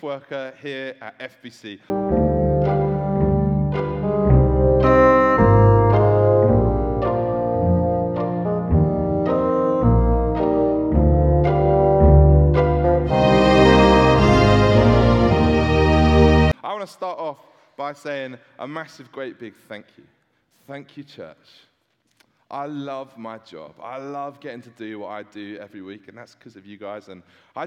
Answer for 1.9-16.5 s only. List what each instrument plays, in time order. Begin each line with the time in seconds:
Already playing: harp D#3 G3 D#4 G4 A#4, bassoon G3
2.11 double bass section D2, cello section D2, harp D3, bassoon F3
2.39 harp G3
2.66 bassoon G3, french horn section F4 B4, viola section G4, harp B4, violin section B4 F5
2.94 harp G3
3.20 double bass section D2, cello section D2, harp D4
3.48 harp G3
3.75 french horn section F4 B4, viola section G4, violin section B4 F5, harp B4
4.02 harp G3, bassoon G#3
4.28 cello section C2, double bass section C2, harp C3, bassoon G3, french horn section D#4 C5
4.56 harp C4
4.82 bassoon C4, french horn section D#4 C5, viola section G4, violin section C5 D#5, harp C5
5.11 harp C4
5.37 double bass section G#1, cello section G#2, harp G#2, bassoon A#3, french horn section F4 C5
5.65 harp C4
5.92 bassoon G#3, french horn section F4 C5, viola section F4, harp C5, violin section C5 F5
6.20 harp C4
6.48 double bass section A#1, harp A#2, cello section A#2, bassoon G3, french horn section D4 A#4
6.77 harp A#3
7.03 bassoon F3, french horn section D4 A#4, viola section F4, violin section A#4 D5, harp D5
7.33 harp A#3
7.60 double bass section F1, cello section F2, harp F3
7.89 harp A#3
8.17 viola section F4, violin section A#4 D5, harp D5
8.45 bassoon G#3, harp A#3
8.72 cello section D#2, double bass section D#2, harp D#3, bassoon G3, french horn section D#4 A#4
9.01 harp D#4
9.27 bassoon C4, viola section D#4, harp A#4, violin section A#4 D#5
9.56 harp D#4
9.83 double bass section A#1, cello section A#2, harp A#3, bassoon A#3
10.11 harp D#4
10.38 bassoon G3, viola section D#4, violin section A#4 D#5, harp A#4
10.66 harp D#4
10.93 cello section D2, double bass section D2, harp D3, bassoon F3, french horn section F4 B4
11.21 harp B3
11.47 bassoon G3, viola section G4, violin section B4 F5, harp F5
11.75 harp B3
12.02 double bass section D2, cello section D2, harp D4
12.29 harp B3
12.56 viola section G4, violin section B4 F5, harp F5
12.83 bassoon F3, harp B3
13.09 double bass section C2, cello section C2, harp C3, bassoon D#3, french horn section D#4 G4, viola section G4, violin section C5 D#5
13.38 harp C4
13.65 bassoon A#3, harp D#5
13.92 harp C4
14.18 double bass section G#1, cello section G#2, harp G#2, bassoon G#3, french horn section C4 F4, viola section F4, violin section C5 F5
14.46 harp F4 C5, violin section D#5
14.72 double bass section A#1, cello section A#2, harp A#2, french horn section D4, viola section F4, violin section A#4 D5
15.02 bassoon F3, harp F4 A#4
15.29 cello section D#2, double bass section D#2, bassoon D#3, harp D#3, french horn section D#4 G4, viola section G4, violin section A#4 D#5
15.60 harp D#4
16.15 harp D#4
16.45 harp A#3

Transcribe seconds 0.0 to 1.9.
worker here at FBC.